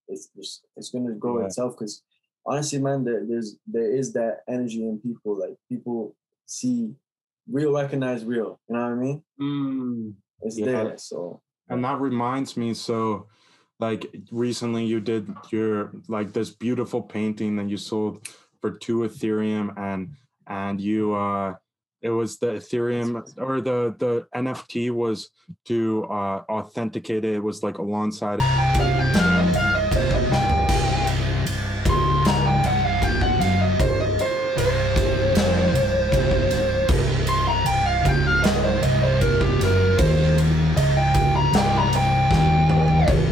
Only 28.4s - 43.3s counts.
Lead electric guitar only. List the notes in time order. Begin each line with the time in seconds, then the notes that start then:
28.40 A#5
28.58 G5
28.80 F5
28.99 G5
29.19 F5
29.38 D#5
29.56 F5
29.75 D#5
29.96 C5
30.15 D#5
30.32 G5
31.90 C6
32.28 A#5
32.46 G5
32.67 F#5
32.85 F5
33.04 G5
33.22 F#5
33.40 F5
33.61 D#5
33.80 C5
34.00 D#5
34.21 C5
34.58 C5
37.29 C6
37.48 A#5
37.66 G5
37.86 F5
38.08 G5
38.27 F5
38.43 D#5
38.64 C5
38.84 D#5
39.03 C5
39.21 A#4
39.41 G4
39.63 A#4
39.99 C5
40.77 D#5
40.97 G5
41.36 A#5
41.59 G5
41.77 A#5
41.96 G5
42.36 G5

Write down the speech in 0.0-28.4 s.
It's just it's gonna grow Yeah. itself because honestly, man, there, there's there is that energy in people. Like people see real, recognize real. You know what I mean? Mm. It's Yeah. there. So and that reminds me so like recently you did your like this beautiful painting that you sold for two ethereum and and you uh it was the ethereum or the the nft was to uh authenticate it it was like alongside